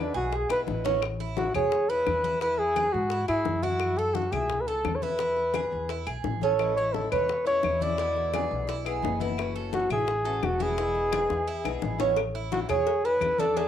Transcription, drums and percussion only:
0.32 high bongo, high conga
0.49 high bongo, high conga, claves
0.67 low bongo, high conga
0.85 low bongo, high conga
1.02 high bongo, high conga, claves
1.20 high bongo, high conga
1.37 high bongo, high conga
1.54 high conga, low conga, claves
1.72 high bongo, high conga
1.89 high bongo, high conga
2.07 high bongo, low bongo, high conga, claves
2.24 high bongo, high conga
2.41 high bongo, high conga
2.59 high bongo, high conga
2.76 high bongo, high conga, claves
3.10 high bongo
3.28 high bongo, high conga, claves
3.45 high bongo, low bongo, high conga
3.63 high bongo, high conga
3.80 high bongo, high conga, claves
3.97 high bongo, high conga
4.15 high bongo, high conga
4.33 high conga, low conga, claves
4.50 high bongo, high conga, low conga
4.67 high bongo, high conga
4.85 high bongo, low bongo, high conga, claves
5.02 high bongo, high conga
5.19 high bongo, high conga
5.37 high bongo, high conga
5.54 high bongo, high conga, claves
5.89 high bongo, high conga
6.07 high bongo, high conga, claves
6.24 high bongo, low bongo, high conga
6.41 high bongo, high conga
6.59 high bongo, high conga, claves
6.77 high bongo, high conga
6.94 high bongo, high conga
7.12 high conga, low conga, claves
7.29 high bongo, high conga
7.46 high bongo, high conga
7.63 high bongo, low bongo, high conga, claves
7.81 high bongo, high conga
7.98 high bongo, high conga
8.16 high bongo, high conga
8.33 high bongo, high conga, claves
8.69 high bongo, high conga
8.86 high bongo, high conga, claves
9.02 high bongo, low bongo, high conga
9.20 high bongo, high conga
9.38 high bongo, high conga, claves
9.56 high bongo, high conga
9.73 high bongo, high conga
9.90 high conga, low conga, claves
10.08 high bongo, high conga
10.26 high bongo, high conga
10.43 high bongo, low bongo, high conga, claves
10.60 high bongo, high conga
10.78 high bongo, high conga
10.95 high bongo, high conga
11.12 high bongo, high conga, claves
11.30 high bongo
11.48 high conga
11.65 low bongo, high conga, claves
11.82 low bongo, high conga
12.00 low bongo, high conga
12.17 cowbell, high conga, claves
12.35 high conga
12.52 cowbell, high conga
12.69 cowbell, high conga, low conga, claves
12.87 cowbell, high conga
13.04 high conga
13.21 cowbell, high conga, claves
13.38 cowbell, high conga
13.56 cowbell, high conga

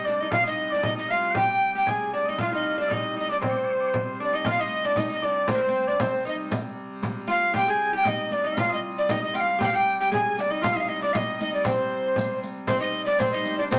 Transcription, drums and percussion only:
0.32 frame drum
0.83 frame drum
1.35 frame drum
1.87 frame drum
2.38 frame drum
2.91 frame drum
3.42 frame drum
3.94 frame drum
4.19 frame drum
4.45 riq, frame drum
4.96 riq, frame drum
5.48 riq, frame drum
6.00 riq, frame drum
6.26 riq
6.51 riq, frame drum
7.03 riq, frame drum
7.27 riq
7.53 riq, frame drum
8.05 riq, frame drum
8.30 riq
8.57 riq, frame drum
9.09 riq, frame drum
9.35 riq
9.61 riq, frame drum
10.12 riq, frame drum
10.38 riq
10.64 riq, frame drum
11.15 riq, frame drum
11.40 riq
11.65 riq, frame drum
12.16 riq, frame drum
12.43 riq
12.67 riq, frame drum
12.95 frame drum
13.20 riq, frame drum
13.45 riq
13.71 riq, frame drum

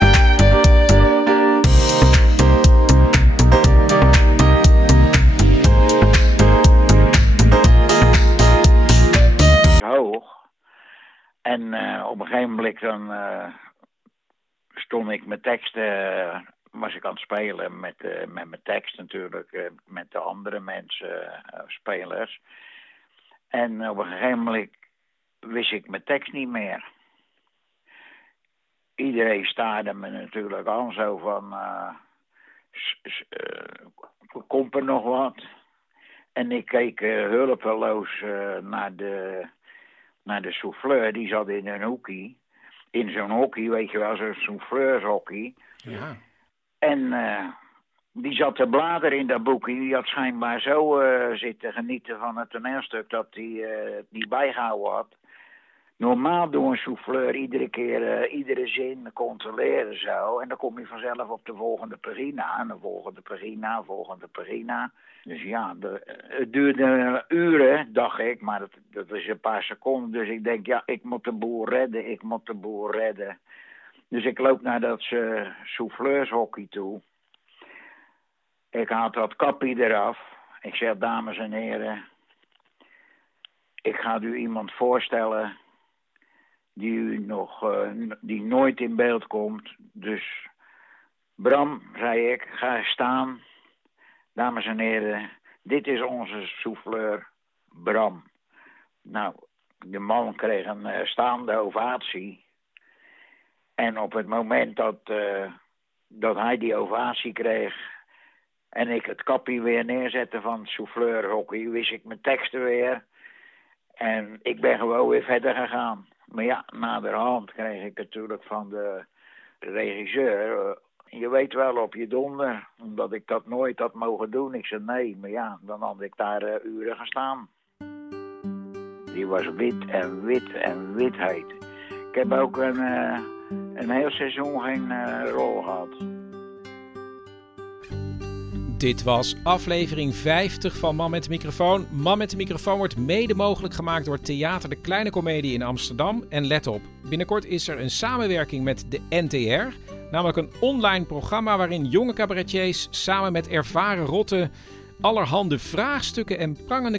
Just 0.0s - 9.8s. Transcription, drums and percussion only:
0.14 kick, clap, closed hi-hat
0.39 closed hi-hat
0.64 kick, closed hi-hat
0.89 closed hi-hat
1.64 kick, closed hi-hat, crash
1.89 closed hi-hat
2.14 kick, clap, closed hi-hat
2.39 closed hi-hat
2.64 kick, closed hi-hat
2.89 closed hi-hat
3.14 kick, clap, closed hi-hat
3.39 closed hi-hat
3.64 kick, closed hi-hat
3.89 closed hi-hat
4.14 kick, clap, closed hi-hat
4.39 closed hi-hat
4.64 kick, closed hi-hat
4.89 closed hi-hat
5.14 kick, clap, closed hi-hat
5.39 closed hi-hat
5.64 kick, closed hi-hat
5.89 closed hi-hat
6.14 kick, clap, closed hi-hat, tambourine
6.39 closed hi-hat
6.64 kick, closed hi-hat
6.89 closed hi-hat
7.14 kick, clap, closed hi-hat, tambourine
7.39 closed hi-hat
7.64 kick, closed hi-hat
7.89 open hi-hat
8.14 kick, clap, closed hi-hat, tambourine
8.39 open hi-hat
8.64 kick, closed hi-hat
8.89 open hi-hat
9.14 kick, clap, closed hi-hat, tambourine
9.39 open hi-hat
9.64 kick, closed hi-hat, crash

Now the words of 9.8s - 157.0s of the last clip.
hoog. En op een gegeven moment dan stond ik mijn teksten, eh, was ik aan het spelen met, met mijn tekst natuurlijk, met de andere mensen, spelers. En op een gegeven moment wist ik mijn tekst niet meer. Iedereen staarde me natuurlijk aan, zo van, komt er nog wat? En ik keek hulpeloos naar, de, naar de souffleur. Die zat in een hoekje. In zo'n hockey, weet je wel, zo'n souffleurshockey. Ja. En uh, die zat te bladeren in dat boekje. Die had schijnbaar zo zitten genieten van het toneelstuk dat hij het niet bijgehouden had. Normaal doen een souffleur iedere keer, uh, iedere zin controleren zo. En dan kom je vanzelf op de volgende pagina. En de volgende pagina, volgende pagina. Dus ja, het duurde uren, dacht ik. Maar dat, dat is een paar seconden. Dus ik denk, ja, ik moet de boel redden. Ik moet de boel redden. Dus ik loop naar dat uh, toe. Ik haal dat kappie eraf. Ik zeg, dames en heren. Ik ga u iemand voorstellen die u nog, uh, die nooit in beeld komt. Dus Bram, zei ik, ga staan. Dames en heren, dit is onze souffleur Bram. Nou, de man kreeg een uh, staande ovatie. En op het moment dat, uh, dat hij die ovatie kreeg... en ik het kapje weer neerzette van het souffleurhockey... wist ik mijn teksten weer... En ik ben gewoon weer verder gegaan. Maar ja, naderhand kreeg ik natuurlijk van de regisseur... Uh, je weet wel op je donder, omdat ik dat nooit had mogen doen. Ik zei nee, maar ja, dan had ik daar uh, uren gestaan. Die was wit en wit en witheid. Ik heb ook een, uh, een heel seizoen geen rol gehad. Dit was aflevering 50 van Man met de Microfoon. Man met de Microfoon wordt mede mogelijk gemaakt door Theater de Kleine Comedie in Amsterdam. En let op, binnenkort is er een samenwerking met de NTR. Namelijk een online programma waarin jonge cabaretiers samen met ervaren rotten allerhande vraagstukken en prangende